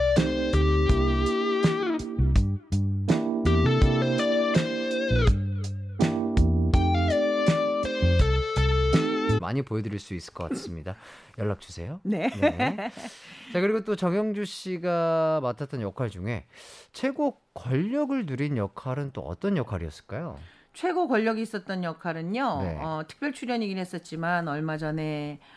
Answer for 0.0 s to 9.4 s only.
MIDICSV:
0, 0, Header, 1, 6, 480
1, 0, Start_track
1, 0, Tempo, 730816
1, 587, Time_signature, 4, 2, 24, 8
1, 6171, End_track
2, 0, Start_track
2, 0, Title_t, "Lead electric guitar"
2, 0, Program_c, 0, 29
2, 0, Note_on_c, 0, 74, 83
2, 105, Note_off_c, 0, 74, 0
2, 112, Note_on_c, 0, 72, 86
2, 342, Note_off_c, 0, 72, 0
2, 355, Note_on_c, 0, 67, 90
2, 1284, Note_off_c, 0, 67, 0
2, 2276, Note_on_c, 0, 67, 90
2, 2404, Note_off_c, 0, 67, 0
2, 2404, Note_on_c, 0, 69, 72
2, 2631, Note_off_c, 0, 69, 0
2, 2640, Note_on_c, 0, 72, 77
2, 2754, Note_off_c, 0, 72, 0
2, 2754, Note_on_c, 0, 74, 86
2, 2982, Note_off_c, 0, 74, 0
2, 2990, Note_on_c, 0, 72, 87
2, 3453, Note_off_c, 0, 72, 0
2, 4430, Note_on_c, 0, 79, 100
2, 4561, Note_off_c, 0, 79, 0
2, 4561, Note_on_c, 0, 77, 75
2, 4675, Note_off_c, 0, 77, 0
2, 4675, Note_on_c, 0, 74, 80
2, 5136, Note_off_c, 0, 74, 0
2, 5157, Note_on_c, 0, 72, 80
2, 5384, Note_off_c, 0, 72, 0
2, 5393, Note_on_c, 0, 69, 81
2, 5622, Note_off_c, 0, 69, 0
2, 5633, Note_on_c, 0, 69, 88
2, 6171, Note_off_c, 0, 69, 0
2, 6171, End_track
3, 0, Start_track
3, 0, Title_t, "Tine electric piano"
3, 0, Program_c, 1, 4
3, 108, Note_on_c, 1, 57, 68
3, 109, Note_on_c, 1, 60, 59
3, 111, Note_on_c, 1, 63, 66
3, 114, Note_on_c, 1, 67, 68
3, 564, Note_off_c, 1, 57, 0
3, 565, Note_off_c, 1, 60, 0
3, 566, Note_off_c, 1, 63, 0
3, 567, Note_off_c, 1, 67, 0
3, 585, Note_on_c, 1, 58, 68
3, 586, Note_on_c, 1, 62, 59
3, 592, Note_on_c, 1, 64, 64
3, 593, Note_on_c, 1, 67, 77
3, 1499, Note_off_c, 1, 58, 0
3, 1500, Note_off_c, 1, 62, 0
3, 1503, Note_off_c, 1, 64, 0
3, 1504, Note_off_c, 1, 67, 0
3, 2023, Note_on_c, 1, 58, 80
3, 2030, Note_on_c, 1, 62, 71
3, 2030, Note_on_c, 1, 64, 75
3, 2032, Note_on_c, 1, 67, 86
3, 2481, Note_off_c, 1, 58, 0
3, 2485, Note_off_c, 1, 62, 0
3, 2485, Note_off_c, 1, 64, 0
3, 2486, Note_off_c, 1, 67, 0
3, 2503, Note_on_c, 1, 58, 67
3, 2503, Note_on_c, 1, 62, 66
3, 2506, Note_on_c, 1, 64, 65
3, 2511, Note_on_c, 1, 67, 82
3, 3418, Note_off_c, 1, 58, 0
3, 3418, Note_off_c, 1, 62, 0
3, 3419, Note_off_c, 1, 64, 0
3, 3422, Note_off_c, 1, 67, 0
3, 3936, Note_on_c, 1, 58, 73
3, 3939, Note_on_c, 1, 62, 75
3, 3943, Note_on_c, 1, 64, 70
3, 3943, Note_on_c, 1, 67, 94
3, 4397, Note_off_c, 1, 58, 0
3, 4399, Note_off_c, 1, 62, 0
3, 4401, Note_off_c, 1, 64, 0
3, 4401, Note_off_c, 1, 67, 0
3, 4421, Note_on_c, 1, 57, 76
3, 4421, Note_on_c, 1, 60, 64
3, 4424, Note_on_c, 1, 63, 67
3, 4429, Note_on_c, 1, 67, 77
3, 5337, Note_off_c, 1, 57, 0
3, 5337, Note_off_c, 1, 60, 0
3, 5339, Note_off_c, 1, 63, 0
3, 5341, Note_off_c, 1, 67, 0
3, 5864, Note_on_c, 1, 57, 62
3, 5865, Note_on_c, 1, 60, 62
3, 5868, Note_on_c, 1, 63, 64
3, 5869, Note_on_c, 1, 67, 70
3, 6171, Note_off_c, 1, 57, 0
3, 6171, Note_off_c, 1, 60, 0
3, 6171, Note_off_c, 1, 63, 0
3, 6171, Note_off_c, 1, 67, 0
3, 6171, End_track
4, 0, Start_track
4, 0, Title_t, "Fingered electric bass"
4, 0, Program_c, 2, 33
4, 0, Note_on_c, 2, 36, 87
4, 321, Note_off_c, 2, 36, 0
4, 349, Note_on_c, 2, 38, 83
4, 574, Note_off_c, 2, 38, 0
4, 588, Note_on_c, 2, 36, 90
4, 814, Note_off_c, 2, 36, 0
4, 1435, Note_on_c, 2, 36, 91
4, 1541, Note_off_c, 2, 36, 0
4, 1547, Note_on_c, 2, 43, 90
4, 1666, Note_off_c, 2, 43, 0
4, 1786, Note_on_c, 2, 43, 88
4, 2012, Note_off_c, 2, 43, 0
4, 2266, Note_on_c, 2, 40, 93
4, 2385, Note_off_c, 2, 40, 0
4, 2390, Note_on_c, 2, 48, 93
4, 2498, Note_off_c, 2, 48, 0
4, 2508, Note_on_c, 2, 48, 86
4, 2733, Note_off_c, 2, 48, 0
4, 3353, Note_on_c, 2, 34, 77
4, 3459, Note_off_c, 2, 34, 0
4, 3464, Note_on_c, 2, 43, 78
4, 4158, Note_off_c, 2, 43, 0
4, 4184, Note_on_c, 2, 40, 80
4, 4411, Note_off_c, 2, 40, 0
4, 4425, Note_on_c, 2, 41, 92
4, 4652, Note_off_c, 2, 41, 0
4, 5269, Note_on_c, 2, 41, 97
4, 5378, Note_off_c, 2, 41, 0
4, 5383, Note_on_c, 2, 36, 94
4, 5503, Note_off_c, 2, 36, 0
4, 5625, Note_on_c, 2, 36, 78
4, 5851, Note_off_c, 2, 36, 0
4, 6102, Note_on_c, 2, 45, 92
4, 6171, Note_off_c, 2, 45, 0
4, 6171, End_track
5, 0, Start_track
5, 0, Title_t, "Muted fingered electric bass strokes"
5, 1311, Note_on_c, 9, 29, 34
5, 1377, Note_off_c, 9, 29, 0
5, 5146, Note_on_c, 9, 29, 34
5, 5211, Note_off_c, 9, 29, 0
5, 6171, End_track
6, 0, Start_track
6, 0, Title_t, "Drums"
6, 107, Note_on_c, 9, 42, 93
6, 117, Note_on_c, 9, 38, 108
6, 173, Note_off_c, 9, 42, 0
6, 183, Note_off_c, 9, 38, 0
6, 348, Note_on_c, 9, 42, 59
6, 413, Note_off_c, 9, 42, 0
6, 588, Note_on_c, 9, 36, 93
6, 588, Note_on_c, 9, 42, 82
6, 653, Note_off_c, 9, 36, 0
6, 654, Note_off_c, 9, 42, 0
6, 829, Note_on_c, 9, 42, 64
6, 895, Note_off_c, 9, 42, 0
6, 1069, Note_on_c, 9, 42, 70
6, 1079, Note_on_c, 9, 38, 101
6, 1135, Note_off_c, 9, 42, 0
6, 1145, Note_off_c, 9, 38, 0
6, 1309, Note_on_c, 9, 42, 54
6, 1375, Note_off_c, 9, 42, 0
6, 1547, Note_on_c, 9, 36, 78
6, 1548, Note_on_c, 9, 42, 72
6, 1613, Note_off_c, 9, 36, 0
6, 1614, Note_off_c, 9, 42, 0
6, 1788, Note_on_c, 9, 42, 63
6, 1854, Note_off_c, 9, 42, 0
6, 2027, Note_on_c, 9, 42, 77
6, 2037, Note_on_c, 9, 38, 112
6, 2092, Note_off_c, 9, 42, 0
6, 2102, Note_off_c, 9, 38, 0
6, 2268, Note_on_c, 9, 42, 55
6, 2334, Note_off_c, 9, 42, 0
6, 2507, Note_on_c, 9, 36, 104
6, 2509, Note_on_c, 9, 42, 70
6, 2573, Note_off_c, 9, 36, 0
6, 2575, Note_off_c, 9, 42, 0
6, 2747, Note_on_c, 9, 42, 58
6, 2812, Note_off_c, 9, 42, 0
6, 2986, Note_on_c, 9, 42, 74
6, 2995, Note_on_c, 9, 38, 99
6, 3051, Note_off_c, 9, 42, 0
6, 3061, Note_off_c, 9, 38, 0
6, 3224, Note_on_c, 9, 42, 50
6, 3290, Note_off_c, 9, 42, 0
6, 3462, Note_on_c, 9, 42, 84
6, 3464, Note_on_c, 9, 36, 84
6, 3528, Note_off_c, 9, 42, 0
6, 3530, Note_off_c, 9, 36, 0
6, 3704, Note_on_c, 9, 42, 65
6, 3770, Note_off_c, 9, 42, 0
6, 3945, Note_on_c, 9, 42, 80
6, 3954, Note_on_c, 9, 38, 112
6, 4010, Note_off_c, 9, 42, 0
6, 4020, Note_off_c, 9, 38, 0
6, 4184, Note_on_c, 9, 42, 61
6, 4185, Note_on_c, 9, 36, 69
6, 4250, Note_off_c, 9, 36, 0
6, 4250, Note_off_c, 9, 42, 0
6, 4424, Note_on_c, 9, 36, 106
6, 4425, Note_on_c, 9, 42, 71
6, 4490, Note_off_c, 9, 36, 0
6, 4491, Note_off_c, 9, 42, 0
6, 4664, Note_on_c, 9, 42, 62
6, 4730, Note_off_c, 9, 42, 0
6, 4903, Note_on_c, 9, 42, 82
6, 4913, Note_on_c, 9, 38, 98
6, 4969, Note_off_c, 9, 42, 0
6, 4978, Note_off_c, 9, 38, 0
6, 5143, Note_on_c, 9, 42, 50
6, 5209, Note_off_c, 9, 42, 0
6, 5381, Note_on_c, 9, 42, 78
6, 5383, Note_on_c, 9, 36, 85
6, 5447, Note_off_c, 9, 42, 0
6, 5448, Note_off_c, 9, 36, 0
6, 5622, Note_on_c, 9, 42, 65
6, 5688, Note_off_c, 9, 42, 0
6, 5864, Note_on_c, 9, 42, 78
6, 5873, Note_on_c, 9, 38, 111
6, 5929, Note_off_c, 9, 42, 0
6, 5939, Note_off_c, 9, 38, 0
6, 6103, Note_on_c, 9, 42, 56
6, 6169, Note_off_c, 9, 42, 0
6, 6171, End_track
0, 0, End_of_file